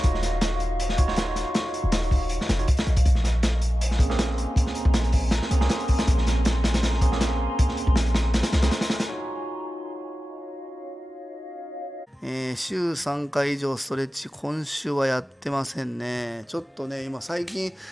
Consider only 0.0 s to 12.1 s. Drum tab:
HH |x-x-x-x-x-x-x-x-|x-x-xxo-x-xxxxxx|x-x-x-x-x-x-x-x-|x-x-xxo-x-x-xxox|
SD |-oo-o----o-oo-o-|o---o----oo--o--|-oo-o----o-oo---|-o--o---oo-oo--o|
BD |o---------o-----|------o-----o--o|o---------o-----|o--o--o-------o-|

HH |x-x-x-xxx-x-x---|x-x-xxx-xxxxxxxx|----------------|----------------|
SD |-oo-o-oooo-oo---|-o--o-o-oooooooo|----------------|----------------|
BD |o---------o-----|o--o------------|----------------|----------------|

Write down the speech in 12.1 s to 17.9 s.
えー週3回以上ストレッチ今週はやってませんねちょっとね今最近、